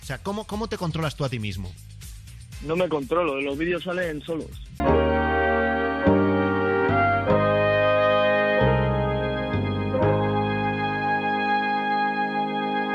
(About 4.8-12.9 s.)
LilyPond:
<<
  \new Staff \with { instrumentName = "Horn section" } { \time 6/8 \key aes \major \tempo 4. = 44 << { g'4. bes'4 f''8 | ees''2~ ees''8 r8 | aes''2. | } \\ { <bes des'>4. <des' g'>4. | <aes' c''>2~ <aes' c''>8 r8 | r2. | } >> }
  \new Staff \with { instrumentName = "Upright piano" } { \time 6/8 \key aes \major <ees des' ees' g' aes' bes'>4. <des' ees' g' bes'>4. | <aes, c' ees' aes' c''>4. <c' ees' aes' a' bes'>4. | <aes,, c' ees' aes' c''>2. | }
  \new Staff \with { instrumentName = "Tonewheel organ" } { \time 6/8 \key aes \major <ees bes des' ges' g'>2. | <ees aes c' aes'>2. | <ees aes c' aes'>2. | }
  \new Staff \with { instrumentName = "Fingered electric bass" } { \clef bass \time 6/8 \key aes \major ees,4. g,4 g,,8 | aes,,4. c,4 g,,8 | aes,,2. | }
>>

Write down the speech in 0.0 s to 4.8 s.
O sea, ¿cómo, cómo te controlas tú a ti mismo? No me controlo, los vídeos salen solos.